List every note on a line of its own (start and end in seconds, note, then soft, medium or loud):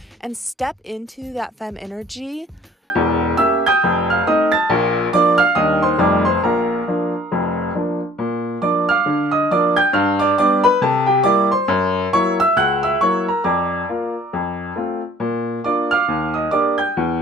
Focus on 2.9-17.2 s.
2.95 3.32 E1 medium
2.95 3.32 E2 medium
3.37 3.62 A#3 soft
3.37 3.62 C#4 medium
3.37 3.62 G4 medium
3.37 3.62 E5 medium
3.37 3.60 E6 loud
3.66 4.06 G5 medium
3.66 4.06 D#6 medium
3.66 4.02 G6 loud
3.83 4.20 F1 medium
3.83 4.20 F2 medium
4.10 4.26 F5 medium
4.10 4.24 F6 medium
4.27 4.51 A3 medium
4.27 4.50 C4 medium
4.27 4.51 D#4 medium
4.27 4.51 D#5 medium
4.27 4.48 D#6 medium
4.52 4.69 A5 medium
4.52 4.66 A6 loud
4.70 5.06 A#1 loud
4.70 5.06 A#2 loud
5.13 5.37 F3 medium
5.13 5.37 A#3 medium
5.13 5.38 D4 medium
5.13 5.38 D5 medium
5.13 5.35 D6 loud
5.38 5.55 F5 medium
5.38 5.53 F6 loud
5.55 5.93 D#2 medium
5.55 5.93 D#3 medium
5.55 5.80 G3 soft
5.55 5.80 A#3 soft
5.55 5.80 D4 medium
5.55 5.81 D#5 medium
5.55 5.78 D#6 loud
5.82 5.99 C5 medium
5.82 5.97 C6 medium
5.98 6.36 F1 medium
5.98 6.36 F2 medium
5.98 6.23 G3 medium
5.98 6.24 A3 soft
5.98 6.24 D#4 soft
5.98 6.24 D5 medium
5.98 6.22 D6 medium
6.25 6.42 C5 medium
6.25 6.40 C6 medium
6.43 6.81 A#1 medium
6.43 6.80 A#2 medium
6.43 7.71 A#4 medium
6.43 7.71 F5 soft
6.43 7.55 A#5 medium
6.88 7.12 F3 soft
6.88 7.12 A#3 soft
6.88 7.12 D4 soft
7.32 7.68 F1 medium
7.32 7.68 F2 medium
7.75 7.99 F3 soft
7.75 7.99 A#3 soft
7.75 7.99 D4 soft
8.18 8.56 A#2 medium
8.62 8.86 F3 soft
8.62 8.86 A#3 soft
8.62 8.87 D4 soft
8.62 8.87 D5 medium
8.62 8.84 D6 medium
8.89 9.30 F5 medium
8.89 9.30 D6 medium
8.89 9.26 F6 medium
9.06 9.43 D3 medium
9.31 9.49 D#5 medium
9.31 9.47 D#6 medium
9.51 9.75 F3 soft
9.51 9.75 A#3 medium
9.51 9.76 D4 medium
9.51 9.75 D5 medium
9.51 9.73 D6 medium
9.76 9.93 G5 medium
9.76 9.91 G6 loud
9.93 10.31 G2 medium
9.93 10.19 F5 medium
9.93 10.16 F6 medium
10.19 10.37 D5 medium
10.19 10.34 D6 loud
10.38 10.63 G3 medium
10.38 10.63 B3 medium
10.38 10.63 D4 medium
10.38 10.63 D5 medium
10.38 10.60 D6 loud
10.64 10.80 B4 medium
10.64 10.79 B5 loud
10.82 11.19 C3 medium
10.82 11.07 A4 medium
10.82 11.04 A5 medium
11.06 11.24 G4 medium
11.06 11.22 G5 medium
11.23 11.48 G3 medium
11.23 11.49 A#3 medium
11.23 11.49 E4 medium
11.23 11.50 D5 medium
11.23 11.47 D6 loud
11.52 11.68 C5 medium
11.52 11.66 C6 medium
11.68 12.06 F#2 loud
12.13 12.37 F#3 medium
12.13 12.37 A#3 medium
12.13 12.37 E4 medium
12.13 12.38 C#5 medium
12.13 12.36 C#6 loud
12.40 12.57 E5 medium
12.40 12.55 E6 loud
12.57 12.94 C#2 medium
12.57 12.82 F#5 medium
12.57 12.79 F#6 loud
12.83 13.00 E5 medium
12.83 12.98 E6 medium
13.01 13.25 F#3 soft
13.01 13.26 A#3 medium
13.01 13.26 E4 soft
13.01 13.26 C#5 medium
13.01 13.23 C#6 loud
13.28 13.44 A#4 soft
13.28 13.43 A#5 medium
13.44 13.82 F2 medium
13.44 14.99 D5 medium
13.44 14.99 A#5 medium
13.44 14.79 D6 medium
13.89 14.13 A#3 soft
13.89 14.13 F4 soft
14.33 14.70 F2 medium
14.76 15.00 A3 soft
14.76 15.00 C4 soft
14.76 15.01 F4 soft
15.20 15.57 A#2 medium
15.64 15.89 A#3 soft
15.64 15.89 D4 soft
15.64 15.89 F4 soft
15.64 15.89 D5 medium
15.64 15.87 D6 medium
15.91 16.33 F5 medium
15.91 16.32 D6 medium
15.91 16.28 F6 loud
16.08 16.45 D#2 medium
16.34 16.51 D#5 medium
16.34 16.49 D#6 medium
16.51 16.76 A#3 soft
16.51 16.76 D4 soft
16.51 16.76 G4 soft
16.51 16.77 D5 medium
16.51 16.74 D6 medium
16.78 16.95 G5 medium
16.78 16.93 G6 medium
16.97 17.22 E2 medium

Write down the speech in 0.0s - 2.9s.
and step into that fem energy